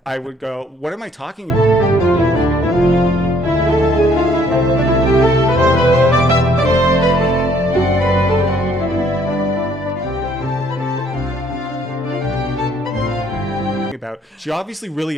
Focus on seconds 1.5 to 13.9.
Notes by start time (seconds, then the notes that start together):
Already playing: A2 C4 C5
1.54 A1 A2 A3 A4 A5
1.63 E5
1.80 G1 G2 G3 C4 G4 G5
1.98 F1 F2 F3 F4 E5 F5
2.16 E1 E2 E3 C4 E4 E5
2.35 D2 A2 D3 D4 D5
2.54 B3
2.62 E2 E3 E4 E5
2.71 F1 F2 F3 F4 D5 F5
2.90 B3
3.09 D5
3.26 B3
3.42 D2 D3 G#3 E4 E5 G#5
3.62 B3
3.70 A4 A5
3.80 E5
3.97 B3 G#4 G#5
4.15 F4 E5 F5
4.33 B3 E4 E5
4.50 C2 C3 A3 C4 C5 A5
4.69 C4
4.77 D4 D5
4.86 E4 E5
5.03 C4 G4 G5
5.22 A4 E5 A5
5.40 C4
5.49 B4 B5
5.57 E1 E2 G3 E4 C5 E5 G5 C6
5.75 C4 B4 B5
5.93 C5 E5 C6
6.11 C4 D5 D6
6.28 G3 E5 E6
6.47 C4
6.56 D5 D6
6.63 F1 F2 A3 D4 C5 D5 A5 C6
6.83 A3
7.01 B4 B5
7.19 A3 A4 A5
7.37 D5
7.56 A3
7.73 F#1 F#2 C4 D4 F#4 D5 F#5 C6
7.93 C4
8.01 B4 B5
8.11 D5
8.30 C4 A4 A5
8.38 G4 G5
8.48 C4 F#4 D5 F#5
8.69 C4
8.79 E4 E5
8.88 G1 G2 B3 D4 E4 D5 E5 B5
9.08 B3
9.27 B3 D4 D5
9.47 B3
9.56 E4
9.86 B3 D4 D5
9.95 F4 F5
10.05 C2 C3 C4 G4 G5
10.23 G3 E4 C5
10.41 C3 C4 E4 G4 A4 A5
10.60 E4 C5
10.68 B4 B5
10.77 C3 C4 E4 G4 A4 A5
10.97 E4 C5
11.05 G4 G5
11.14 C2 C3 C4 D4 F4 F5
11.33 C4 D4
11.50 C3 C4 D4 F4 F5
11.69 C4 D4 D5
11.86 C3 C4 D4 A4
12.03 C4 D4 D5
12.13 F4 F5
12.21 B1 B2 D4 G4 G5
12.40 B3
12.57 D4 A4 A5
12.76 D5
12.85 B4 B5
12.94 A1 A2 C4 F4 C5 C6
13.11 F4 C5 F5
13.30 G1 G2 C4 E4 G4 G5
13.49 G3
13.67 E4
13.87 C5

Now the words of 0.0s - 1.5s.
I would go, "What am I talking